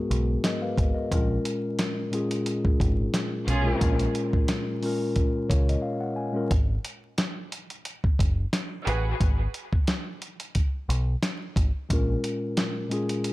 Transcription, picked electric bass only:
0, 0, Header, 1, 2, 480
1, 0, Start_track
1, 0, Tempo, 674157
1, 794, Time_signature, 4, 2, 24, 8
1, 9487, End_track
2, 0, Start_track
2, 0, Title_t, "Picked electric bass"
2, 0, Program_c, 0, 34
2, 75, Note_on_c, 0, 35, 94
2, 256, Note_off_c, 0, 35, 0
2, 553, Note_on_c, 0, 32, 95
2, 653, Note_off_c, 0, 32, 0
2, 794, Note_on_c, 0, 34, 106
2, 976, Note_off_c, 0, 34, 0
2, 1995, Note_on_c, 0, 32, 100
2, 2176, Note_off_c, 0, 32, 0
2, 2473, Note_on_c, 0, 35, 93
2, 2655, Note_off_c, 0, 35, 0
2, 2714, Note_on_c, 0, 34, 108
2, 2896, Note_off_c, 0, 34, 0
2, 3914, Note_on_c, 0, 37, 87
2, 4096, Note_off_c, 0, 37, 0
2, 4635, Note_on_c, 0, 32, 105
2, 4816, Note_off_c, 0, 32, 0
2, 5833, Note_on_c, 0, 30, 86
2, 6015, Note_off_c, 0, 30, 0
2, 6315, Note_on_c, 0, 33, 100
2, 6496, Note_off_c, 0, 33, 0
2, 6554, Note_on_c, 0, 32, 111
2, 6736, Note_off_c, 0, 32, 0
2, 7752, Note_on_c, 0, 35, 94
2, 7935, Note_off_c, 0, 35, 0
2, 8232, Note_on_c, 0, 32, 91
2, 8332, Note_off_c, 0, 32, 0
2, 8474, Note_on_c, 0, 34, 100
2, 8656, Note_off_c, 0, 34, 0
2, 9487, End_track
0, 0, End_of_file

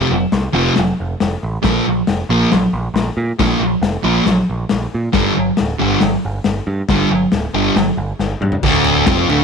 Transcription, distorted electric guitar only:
0, 0, Header, 1, 2, 480
1, 0, Start_track
1, 0, Tempo, 436999
1, 1811, Time_signature, 4, 2, 24, 8
1, 10363, End_track
2, 0, Start_track
2, 0, Title_t, "Distorted electric guitar"
2, 0, Program_c, 0, 30
2, 582, Note_on_c, 0, 41, 82
2, 598, Note_on_c, 0, 48, 92
2, 605, Note_on_c, 0, 53, 108
2, 788, Note_off_c, 0, 41, 0
2, 796, Note_off_c, 0, 48, 0
2, 799, Note_off_c, 0, 53, 0
2, 1786, Note_on_c, 0, 46, 88
2, 1797, Note_on_c, 0, 53, 77
2, 1800, Note_on_c, 0, 58, 105
2, 1991, Note_off_c, 0, 46, 0
2, 1996, Note_off_c, 0, 53, 0
2, 1998, Note_off_c, 0, 58, 0
2, 2527, Note_on_c, 0, 46, 90
2, 2540, Note_on_c, 0, 58, 114
2, 2543, Note_on_c, 0, 53, 93
2, 2722, Note_off_c, 0, 46, 0
2, 2728, Note_off_c, 0, 58, 0
2, 2730, Note_off_c, 0, 53, 0
2, 3723, Note_on_c, 0, 46, 97
2, 3727, Note_on_c, 0, 53, 88
2, 3738, Note_on_c, 0, 58, 101
2, 3920, Note_off_c, 0, 46, 0
2, 3922, Note_off_c, 0, 53, 0
2, 3927, Note_off_c, 0, 58, 0
2, 4431, Note_on_c, 0, 46, 96
2, 4434, Note_on_c, 0, 53, 107
2, 4445, Note_on_c, 0, 58, 116
2, 4634, Note_off_c, 0, 46, 0
2, 4636, Note_off_c, 0, 53, 0
2, 4641, Note_off_c, 0, 58, 0
2, 5632, Note_on_c, 0, 43, 95
2, 5644, Note_on_c, 0, 50, 92
2, 5650, Note_on_c, 0, 55, 100
2, 5835, Note_off_c, 0, 43, 0
2, 5841, Note_off_c, 0, 50, 0
2, 5844, Note_off_c, 0, 55, 0
2, 6362, Note_on_c, 0, 43, 96
2, 6372, Note_on_c, 0, 50, 97
2, 6374, Note_on_c, 0, 55, 103
2, 6560, Note_off_c, 0, 43, 0
2, 6564, Note_off_c, 0, 50, 0
2, 6565, Note_off_c, 0, 55, 0
2, 7571, Note_on_c, 0, 43, 85
2, 7571, Note_on_c, 0, 50, 92
2, 7578, Note_on_c, 0, 55, 105
2, 7763, Note_off_c, 0, 50, 0
2, 7764, Note_off_c, 0, 43, 0
2, 7767, Note_off_c, 0, 55, 0
2, 8283, Note_on_c, 0, 43, 104
2, 8284, Note_on_c, 0, 50, 105
2, 8293, Note_on_c, 0, 55, 115
2, 8479, Note_off_c, 0, 43, 0
2, 8480, Note_off_c, 0, 50, 0
2, 8484, Note_off_c, 0, 55, 0
2, 9486, Note_on_c, 0, 38, 96
2, 9503, Note_on_c, 0, 50, 90
2, 9959, Note_off_c, 0, 38, 0
2, 9964, Note_on_c, 0, 41, 90
2, 9967, Note_off_c, 0, 50, 0
2, 9974, Note_on_c, 0, 53, 95
2, 10198, Note_off_c, 0, 41, 0
2, 10203, Note_off_c, 0, 53, 0
2, 10210, Note_on_c, 0, 38, 91
2, 10216, Note_on_c, 0, 50, 95
2, 10363, Note_off_c, 0, 38, 0
2, 10363, Note_off_c, 0, 50, 0
2, 10363, End_track
0, 0, End_of_file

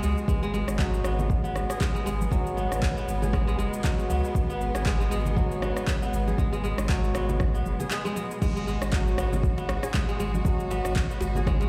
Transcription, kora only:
0, 0, Header, 1, 2, 480
1, 0, Start_track
1, 0, Key_signature, 5, "minor"
1, 0, Tempo, 508475
1, 266, Time_signature, 4, 2, 24, 8
1, 11029, End_track
2, 0, Start_track
2, 0, Title_t, "Kora"
2, 0, Program_c, 0, 46
2, 0, Note_on_c, 0, 59, 72
2, 0, Note_on_c, 0, 68, 79
2, 29, Note_on_c, 0, 56, 100
2, 256, Note_off_c, 0, 56, 0
2, 268, Note_on_c, 0, 56, 94
2, 392, Note_off_c, 0, 56, 0
2, 403, Note_on_c, 0, 56, 103
2, 496, Note_off_c, 0, 56, 0
2, 507, Note_on_c, 0, 56, 103
2, 746, Note_on_c, 0, 54, 84
2, 970, Note_off_c, 0, 68, 0
2, 980, Note_off_c, 0, 59, 0
2, 984, Note_on_c, 0, 59, 82
2, 1355, Note_off_c, 0, 59, 0
2, 1359, Note_on_c, 0, 59, 73
2, 1600, Note_on_c, 0, 68, 81
2, 1693, Note_off_c, 0, 56, 0
2, 1704, Note_on_c, 0, 56, 101
2, 1829, Note_off_c, 0, 56, 0
2, 1840, Note_on_c, 0, 56, 102
2, 1932, Note_off_c, 0, 56, 0
2, 1943, Note_on_c, 0, 56, 102
2, 2176, Note_off_c, 0, 54, 0
2, 2188, Note_on_c, 0, 54, 79
2, 2422, Note_off_c, 0, 59, 0
2, 2426, Note_on_c, 0, 59, 76
2, 2798, Note_off_c, 0, 59, 0
2, 2801, Note_on_c, 0, 59, 79
2, 2888, Note_off_c, 0, 68, 0
2, 3040, Note_on_c, 0, 68, 73
2, 3133, Note_off_c, 0, 56, 0
2, 3144, Note_on_c, 0, 56, 105
2, 3268, Note_off_c, 0, 56, 0
2, 3280, Note_on_c, 0, 56, 103
2, 3374, Note_off_c, 0, 56, 0
2, 3385, Note_on_c, 0, 56, 113
2, 3614, Note_off_c, 0, 54, 0
2, 3626, Note_on_c, 0, 54, 83
2, 3864, Note_off_c, 0, 59, 0
2, 3867, Note_on_c, 0, 59, 80
2, 4241, Note_off_c, 0, 59, 0
2, 4244, Note_on_c, 0, 59, 80
2, 4328, Note_off_c, 0, 68, 0
2, 4483, Note_on_c, 0, 68, 77
2, 4575, Note_off_c, 0, 56, 0
2, 4587, Note_on_c, 0, 56, 109
2, 4710, Note_off_c, 0, 56, 0
2, 4721, Note_on_c, 0, 56, 101
2, 4814, Note_off_c, 0, 56, 0
2, 4825, Note_on_c, 0, 56, 106
2, 5054, Note_off_c, 0, 54, 0
2, 5066, Note_on_c, 0, 54, 84
2, 5304, Note_off_c, 0, 59, 0
2, 5308, Note_on_c, 0, 59, 83
2, 5679, Note_off_c, 0, 59, 0
2, 5683, Note_on_c, 0, 59, 77
2, 5771, Note_off_c, 0, 68, 0
2, 5924, Note_on_c, 0, 68, 78
2, 6017, Note_off_c, 0, 56, 0
2, 6029, Note_on_c, 0, 56, 101
2, 6149, Note_off_c, 0, 56, 0
2, 6161, Note_on_c, 0, 56, 108
2, 6253, Note_off_c, 0, 56, 0
2, 6264, Note_on_c, 0, 56, 108
2, 6493, Note_off_c, 0, 54, 0
2, 6504, Note_on_c, 0, 54, 86
2, 6742, Note_off_c, 0, 59, 0
2, 6746, Note_on_c, 0, 59, 75
2, 7118, Note_off_c, 0, 59, 0
2, 7122, Note_on_c, 0, 59, 75
2, 7211, Note_off_c, 0, 68, 0
2, 7361, Note_on_c, 0, 68, 81
2, 7454, Note_off_c, 0, 56, 0
2, 7465, Note_on_c, 0, 56, 98
2, 7588, Note_off_c, 0, 56, 0
2, 7599, Note_on_c, 0, 56, 104
2, 7692, Note_off_c, 0, 56, 0
2, 7703, Note_on_c, 0, 56, 99
2, 7934, Note_off_c, 0, 56, 0
2, 7945, Note_on_c, 0, 56, 105
2, 8071, Note_off_c, 0, 56, 0
2, 8082, Note_on_c, 0, 56, 106
2, 8175, Note_off_c, 0, 56, 0
2, 8187, Note_on_c, 0, 56, 103
2, 8413, Note_off_c, 0, 54, 0
2, 8425, Note_on_c, 0, 54, 85
2, 8648, Note_off_c, 0, 68, 0
2, 8662, Note_off_c, 0, 59, 0
2, 8666, Note_on_c, 0, 59, 81
2, 9038, Note_off_c, 0, 59, 0
2, 9042, Note_on_c, 0, 59, 75
2, 9281, Note_on_c, 0, 68, 83
2, 9374, Note_off_c, 0, 56, 0
2, 9386, Note_on_c, 0, 56, 95
2, 9509, Note_off_c, 0, 56, 0
2, 9521, Note_on_c, 0, 56, 104
2, 9614, Note_off_c, 0, 56, 0
2, 9625, Note_on_c, 0, 56, 104
2, 9852, Note_off_c, 0, 54, 0
2, 9863, Note_on_c, 0, 54, 80
2, 10101, Note_off_c, 0, 59, 0
2, 10105, Note_on_c, 0, 59, 81
2, 10477, Note_off_c, 0, 59, 0
2, 10480, Note_on_c, 0, 59, 79
2, 10569, Note_off_c, 0, 68, 0
2, 10721, Note_on_c, 0, 68, 78
2, 10815, Note_off_c, 0, 56, 0
2, 10826, Note_on_c, 0, 56, 107
2, 10950, Note_off_c, 0, 56, 0
2, 10962, Note_on_c, 0, 56, 99
2, 11029, Note_off_c, 0, 54, 0
2, 11029, Note_off_c, 0, 56, 0
2, 11029, Note_off_c, 0, 59, 0
2, 11029, Note_off_c, 0, 68, 0
2, 11029, End_track
0, 0, End_of_file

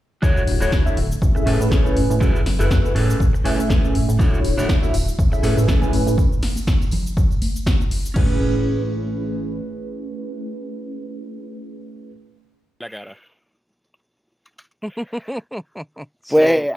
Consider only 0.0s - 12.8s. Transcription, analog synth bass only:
0, 0, Header, 1, 2, 480
1, 0, Start_track
1, 0, Key_signature, 3, "major"
1, 0, Tempo, 495868
1, 221, Time_signature, 4, 2, 24, 8
1, 12395, End_track
2, 0, Start_track
2, 0, Title_t, "Analog synth bass"
2, 0, Program_c, 0, 38
2, 219, Note_on_c, 0, 38, 97
2, 326, Note_off_c, 0, 38, 0
2, 459, Note_on_c, 0, 26, 97
2, 566, Note_off_c, 0, 26, 0
2, 592, Note_on_c, 0, 26, 99
2, 679, Note_off_c, 0, 26, 0
2, 699, Note_on_c, 0, 38, 90
2, 806, Note_off_c, 0, 38, 0
2, 942, Note_on_c, 0, 26, 84
2, 1138, Note_off_c, 0, 26, 0
2, 1179, Note_on_c, 0, 33, 93
2, 1286, Note_off_c, 0, 33, 0
2, 1420, Note_on_c, 0, 45, 109
2, 1526, Note_off_c, 0, 45, 0
2, 1553, Note_on_c, 0, 45, 84
2, 1639, Note_off_c, 0, 45, 0
2, 1659, Note_on_c, 0, 33, 91
2, 1903, Note_on_c, 0, 45, 80
2, 1918, Note_off_c, 0, 33, 0
2, 2008, Note_off_c, 0, 45, 0
2, 2034, Note_on_c, 0, 45, 82
2, 2120, Note_off_c, 0, 45, 0
2, 2139, Note_on_c, 0, 42, 102
2, 2246, Note_off_c, 0, 42, 0
2, 2276, Note_on_c, 0, 30, 42
2, 2361, Note_off_c, 0, 30, 0
2, 2383, Note_on_c, 0, 30, 98
2, 2487, Note_off_c, 0, 30, 0
2, 2516, Note_on_c, 0, 30, 98
2, 2601, Note_off_c, 0, 30, 0
2, 2620, Note_on_c, 0, 42, 96
2, 2726, Note_off_c, 0, 42, 0
2, 2861, Note_on_c, 0, 45, 83
2, 3058, Note_off_c, 0, 45, 0
2, 3100, Note_on_c, 0, 33, 93
2, 3206, Note_off_c, 0, 33, 0
2, 3233, Note_on_c, 0, 45, 41
2, 3319, Note_off_c, 0, 45, 0
2, 3340, Note_on_c, 0, 45, 102
2, 3446, Note_off_c, 0, 45, 0
2, 3473, Note_on_c, 0, 45, 90
2, 3559, Note_off_c, 0, 45, 0
2, 3581, Note_on_c, 0, 33, 90
2, 3821, Note_on_c, 0, 45, 85
2, 3835, Note_off_c, 0, 33, 0
2, 3926, Note_off_c, 0, 45, 0
2, 3954, Note_on_c, 0, 45, 82
2, 4040, Note_off_c, 0, 45, 0
2, 4060, Note_on_c, 0, 38, 102
2, 4166, Note_off_c, 0, 38, 0
2, 4300, Note_on_c, 0, 26, 96
2, 4406, Note_off_c, 0, 26, 0
2, 4432, Note_on_c, 0, 26, 101
2, 4519, Note_off_c, 0, 26, 0
2, 4541, Note_on_c, 0, 38, 95
2, 4646, Note_off_c, 0, 38, 0
2, 4782, Note_on_c, 0, 26, 83
2, 4978, Note_off_c, 0, 26, 0
2, 5022, Note_on_c, 0, 33, 97
2, 5127, Note_off_c, 0, 33, 0
2, 5260, Note_on_c, 0, 45, 103
2, 5366, Note_off_c, 0, 45, 0
2, 5391, Note_on_c, 0, 45, 86
2, 5478, Note_off_c, 0, 45, 0
2, 5502, Note_on_c, 0, 33, 85
2, 5741, Note_on_c, 0, 45, 79
2, 5755, Note_off_c, 0, 33, 0
2, 5846, Note_off_c, 0, 45, 0
2, 5872, Note_on_c, 0, 45, 84
2, 5959, Note_off_c, 0, 45, 0
2, 7898, Note_on_c, 0, 33, 104
2, 9301, Note_off_c, 0, 33, 0
2, 12395, End_track
0, 0, End_of_file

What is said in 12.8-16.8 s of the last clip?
la cara. Pues,